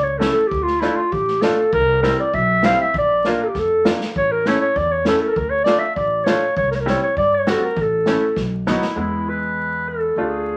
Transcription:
Already playing: upright bass C#2
0.04 clarinet C#5
0.18 upright piano A3 C#4 E4, clarinet A4, snare
0.32 clarinet A4
0.48 upright bass D2, clarinet G4, kick
0.63 clarinet F4
0.67 snare
0.80 upright piano A3 D4 F4, clarinet E4, snare
0.96 clarinet F4
1.12 upright bass A1, clarinet G4, kick
1.28 snare
1.41 upright piano A3 D4 F4, clarinet A4, snare
1.73 upright bass C2, clarinet A#4, kick
2.02 upright piano G3 C4 E4, clarinet A#4, snare
2.20 clarinet D5
2.34 upright bass B1, clarinet E5, kick
2.63 upright piano G3 C4 E4, clarinet F5, snare
2.81 clarinet E5
2.94 upright bass A#1, clarinet D5, kick
3.24 upright piano A#3 D4 F4, clarinet A#4, snare
3.43 clarinet A4
3.48 clarinet G4
3.54 upright bass F2, kick, snare
3.59 clarinet A4
3.85 upright piano A#3 D4 F4, snare
4.01 snare
4.16 upright bass A1, clarinet C#5, kick
4.32 clarinet A#4
4.45 upright piano A3 C#4 E4, clarinet C#5, snare
4.61 clarinet C#5
4.76 upright bass E2, clarinet D5, kick
4.92 clarinet C#5
5.05 upright piano A3 C#4 E4, clarinet A4, snare
5.22 clarinet A4
5.27 clarinet A4 A#4
5.35 upright bass D2, clarinet A#4, kick
5.50 clarinet C#5
5.64 upright piano A3 D4 F4, clarinet D5, snare
5.79 clarinet E5
5.96 upright bass A1, clarinet D5, kick
6.24 upright piano A3 D4 F4, clarinet C#5, snare
6.56 upright bass C2, clarinet C#5, kick
6.71 clarinet A#4, snare
6.75 clarinet C#5
6.81 clarinet A#4
6.86 upright piano G3 C4 E4, clarinet C#5, snare
7.03 clarinet C#5
7.17 upright bass G2, clarinet D5, kick
7.35 clarinet C#5
7.47 upright piano G3 C4 F#4, clarinet A4, snare
7.65 clarinet A#4
7.76 upright bass A1, kick
7.81 clarinet A4
8.06 upright piano A3 C#4 E4, snare
8.36 upright bass B1, kick, snare
8.67 upright piano F#3 B3 D#4, clarinet E4, snare
8.82 snare
8.96 upright bass E2, upright piano G#3 B3 E4
9.00 clarinet E4
9.29 clarinet B4
9.88 clarinet A4
10.16 upright bass D2, upright piano A3 D4 F4, clarinet G#4

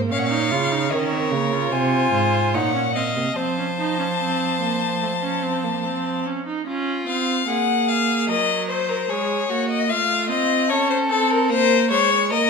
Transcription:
Already playing: cello G#2, viola A#3
0.10 cello A#2, viola C#4, violin C#5 F5
0.19 violin F#5
0.26 violin F5
0.31 viola D#4
0.51 cello C#3, viola F4
0.72 viola D#4
0.91 cello D#3, viola C#4, violin A#4 C#5
0.99 violin D#5
1.07 violin C#5
1.12 viola C4
1.32 cello C#3, viola A#3
1.52 viola F4
1.72 cello C3, violin C5 G#5
2.13 cello G#2
2.54 cello A#2, viola D#4, violin C#5 F#5
2.75 viola C#4
2.95 viola C4, violin D#5 F5
3.16 cello C3, viola A#3
3.36 cello F3, viola C4, violin C5 A5
3.58 viola C#4
3.78 viola D#4
3.99 viola C#4
4.19 viola C4
4.61 viola A#3
5.02 viola A3
5.23 viola C#4
5.43 viola C4
5.64 viola A#3
5.85 viola C4
6.26 viola C#4
6.47 viola D#4
6.67 viola C#4, violin F4
7.07 viola C4, violin F5
7.47 viola A#3, violin G#4 F#5
7.88 violin F5
8.28 viola F#3, violin A#4 D#5
8.69 violin C5
8.89 violin A#4
9.09 viola G#3, violin G#4 C#5
9.50 viola A#3, violin F#4
9.69 violin D#5
9.89 viola A3, violin F4 F5
10.29 viola C4, violin D#5
10.69 viola C#4, violin A4 C#5
10.90 violin C5
11.09 viola C4, violin A4
11.30 violin A#4
11.50 viola A#3, violin A#4 C5
11.90 viola G#3, violin C5 C#5
12.11 violin C#5
12.31 viola A#3, violin A#4 D#5

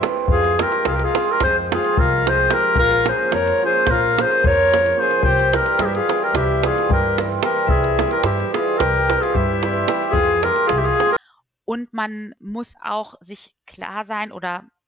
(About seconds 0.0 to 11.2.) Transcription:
0.03 hammered dulcimer E3 G3 C4 E4, davul high
0.28 upright bass F2, accordion F4, clarinet G#4, davul low
0.44 davul high
0.59 hammered dulcimer F3 G#3 C4 F4, accordion G4, clarinet A#4, davul high
0.72 davul high
0.85 upright bass C2, accordion F4, clarinet G#4, davul high
0.93 accordion G4, clarinet A#4
1.00 clarinet G#4, davul high
1.04 accordion F4
1.14 hammered dulcimer F3 G#3 C4 F4, davul high
1.30 accordion G4, clarinet A#4
1.40 upright bass F2, accordion G#4, clarinet C5, davul high, davul low
1.71 hammered dulcimer F3 G#3 C4 F4, accordion F4, clarinet G#4, davul high
1.84 davul high
1.97 upright bass C2, accordion F4, clarinet A#4, davul low
2.25 hammered dulcimer F3 G#3 C4 F4, clarinet C5, davul high
2.30 accordion G#4
2.49 hammered dulcimer F3 G#3 C4 F4, clarinet A#4, davul high
2.54 accordion G4
2.75 upright bass A#1, accordion F4, clarinet A#4, davul low
2.91 davul high
3.05 hammered dulcimer F3 A#3 C#4 F4, clarinet C5, davul high
3.09 accordion G#4
3.31 upright bass F2, accordion A#4, clarinet C#5, davul high
3.47 davul high
3.60 hammered dulcimer F3 A#3 C#4 F4
3.65 accordion G#4, clarinet C5
3.87 upright bass A#1, clarinet A#4, davul high, davul low
3.92 accordion F4
4.17 hammered dulcimer F3 A#3 C#4 F4, clarinet C5, davul high
4.23 accordion G#4
4.32 davul high
4.44 upright bass F2, clarinet C#5, davul low
4.48 accordion A#4
4.71 hammered dulcimer F3 A#3 C#4 F4, davul high
4.86 davul high
4.97 hammered dulcimer F3 A#3 C#4 F4, clarinet C5
5.01 accordion G#4
5.11 davul high
5.22 upright bass C2, accordion G4, clarinet C5, davul low
5.39 davul high
5.52 hammered dulcimer E3 G3 C4 E4, accordion G4, clarinet A#4, davul high
5.66 davul high
5.78 upright bass G2, accordion E4, clarinet G#4, davul high
5.86 accordion E4, clarinet G4
5.95 accordion F4, clarinet G#4, davul high
6.07 hammered dulcimer E3 G3 C4 E4, davul high
6.22 accordion G4, clarinet A#4
6.33 upright bass C2, accordion E4, clarinet G4, davul high, davul low
6.63 hammered dulcimer E3 G3 C4 E4, accordion F4, clarinet G#4, davul high
6.78 davul high
6.89 upright bass G2, accordion G4, clarinet A#4, davul low
7.17 hammered dulcimer E3 G3 C4 E4, davul high
7.42 hammered dulcimer E3 G3 C4 E4, accordion G4, clarinet A#4, davul high
7.66 upright bass C2, accordion E4, clarinet G#4, davul low
7.84 davul high
7.98 hammered dulcimer E3 G3 C4 E4, davul high
8.10 accordion G4, clarinet A#4, davul high
8.23 upright bass G2, accordion E4, clarinet G4, davul high
8.40 davul high
8.53 hammered dulcimer E3 G3 C4 E4, accordion F4, clarinet G#4, davul high
8.78 upright bass C2, accordion G4, clarinet A#4, davul high, davul low
9.10 hammered dulcimer E3 G3 C4 E4, davul high
9.21 accordion F4, clarinet G#4, davul high
9.35 upright bass G2, accordion E4, clarinet G4, davul low
9.63 hammered dulcimer E3 G3 C4 E4, davul high
9.87 hammered dulcimer E3 G3 C4 E4, davul high
10.12 upright bass F2, accordion F4, clarinet G#4, davul low
10.28 davul high
10.41 hammered dulcimer F3 G#3 C4 F4, accordion G4, clarinet A#4, davul high
10.56 davul high
10.66 upright bass C2, accordion F4, clarinet G#4, davul high
10.76 accordion E4, clarinet G4
10.83 accordion F4, clarinet G#4, davul high
10.99 hammered dulcimer F3 G#3 C4 F4, davul high
11.10 accordion G4, clarinet A#4

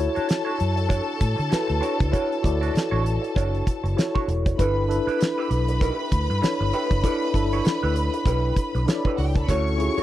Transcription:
Already playing: tine electric piano E4 F#4, string section A4 A5
0.00 tine electric piano A4 C#5
0.15 clean electric guitar D4 F#4 C#5, muted fingered electric bass stroke, closed hi-hat
0.27 muted clean electric guitar stroke, snare, closed hi-hat
0.45 clean electric guitar D4 F#4 C#5
0.58 fingered electric bass F#2, muted clean electric guitar stroke, closed hi-hat
0.76 muted clean electric guitar stroke, closed hi-hat
0.88 clean electric guitar D4 F#4 C#5, kick, closed hi-hat
1.19 fingered electric bass A2, muted clean electric guitar stroke, kick, closed hi-hat
1.37 fingered electric bass D3, muted clean electric guitar stroke, closed hi-hat
1.50 tine electric piano E4 F#4 A4 B4, muted clean electric guitar stroke, muted fingered electric bass stroke, snare, closed hi-hat
1.67 fingered electric bass D2, muted clean electric guitar stroke, closed hi-hat
1.81 clean electric guitar D4 F#4 C#5, closed hi-hat
1.98 fingered electric bass C#2, muted clean electric guitar stroke, kick, closed hi-hat
2.11 clean electric guitar D4 F#4 C#5, tine electric piano E4 F#4 A4 C#5, kick, closed hi-hat
2.32 closed hi-hat
2.42 fingered electric bass D2, tine electric piano E4 F#4 A4 D5, muted clean electric guitar stroke, kick, closed hi-hat
2.61 clean electric guitar D4 F#4 D5, closed hi-hat
2.74 muted clean electric guitar stroke, muted fingered electric bass stroke, snare, closed hi-hat
2.91 fingered electric bass A1, clean electric guitar D4 F#4 C#5
3.04 muted clean electric guitar stroke, closed hi-hat
3.22 muted clean electric guitar stroke, closed hi-hat
3.36 fingered electric bass F#1, clean electric guitar D4 F#4 C#5, kick, closed hi-hat
3.55 closed hi-hat
3.66 muted clean electric guitar stroke, kick, closed hi-hat
3.84 fingered electric bass F#1, muted clean electric guitar stroke, closed hi-hat
3.96 tine electric piano E4 F#4 A4 C#5, muted clean electric guitar stroke, snare, closed hi-hat
4.15 clean electric guitar D4 F#4 C#5, kick
4.28 fingered electric bass E1, muted clean electric guitar stroke, closed hi-hat
4.46 muted clean electric guitar stroke, kick, closed hi-hat
4.57 fingered electric bass G1, tine electric piano D4 E4 A4 B4, clean electric guitar E4 G4 B4, string section B4 B5, kick, closed hi-hat
4.88 tine electric piano D4 E4 A4 B4, muted clean electric guitar stroke, closed hi-hat
5.07 clean electric guitar E4 G4 B4, muted fingered electric bass stroke, closed hi-hat
5.19 muted clean electric guitar stroke, snare, closed hi-hat
5.38 clean electric guitar E4 G4 B4
5.50 fingered electric bass B1, muted clean electric guitar stroke, closed hi-hat
5.68 muted clean electric guitar stroke, closed hi-hat
5.81 clean electric guitar D#4 F#4 A#4, kick, closed hi-hat
5.93 clean electric guitar E4 G4 B4
6.12 fingered electric bass D2, muted clean electric guitar stroke, kick, closed hi-hat
6.30 fingered electric bass G2, muted clean electric guitar stroke, closed hi-hat
6.42 tine electric piano D4 E4 A4 C#5, muted clean electric guitar stroke, muted fingered electric bass stroke, snare, closed hi-hat
6.60 fingered electric bass G1, muted clean electric guitar stroke
6.73 clean electric guitar E4 G4 B4, closed hi-hat
6.91 fingered electric bass F#1, muted clean electric guitar stroke, kick, closed hi-hat
7.02 tine electric piano D4 E4 A4 D5, clean electric guitar E4 G4 B4, kick, closed hi-hat
7.22 closed hi-hat
7.34 fingered electric bass G1, tine electric piano D4 E4 A4 B4, muted clean electric guitar stroke, kick, closed hi-hat
7.53 clean electric guitar E4 G4 C#5, closed hi-hat
7.65 muted clean electric guitar stroke, muted fingered electric bass stroke, snare, closed hi-hat
7.83 fingered electric bass D2, clean electric guitar E4 G4 B4
7.96 muted clean electric guitar stroke, closed hi-hat
8.14 muted clean electric guitar stroke, closed hi-hat
8.26 fingered electric bass B1, clean electric guitar E4 G4 B4, kick, closed hi-hat
8.56 kick, closed hi-hat
8.75 fingered electric bass B1, muted clean electric guitar stroke, closed hi-hat
8.86 tine electric piano D4 E4 A4 C#5, muted clean electric guitar stroke, snare, closed hi-hat
8.95 tine electric piano D5
9.05 clean electric guitar E4 G4 B4, kick
9.17 fingered electric bass C#2, string section F#4 F#5, muted clean electric guitar stroke, open hi-hat
9.27 string section G4 G5
9.35 string section A4 A5, muted clean electric guitar stroke, kick, closed hi-hat
9.41 string section B4 B5
9.47 fingered electric bass D2, tine electric piano C#4 E4 F#4 A4, clean electric guitar F#4 A4 C#5, string section C#5 C#6, kick, closed hi-hat
9.67 closed hi-hat
9.77 tine electric piano C#4 E4 F4 G#4, muted clean electric guitar stroke, closed hi-hat
9.85 tine electric piano F#4
9.98 clean electric guitar F#4 A4 C#5, muted fingered electric bass stroke, closed hi-hat

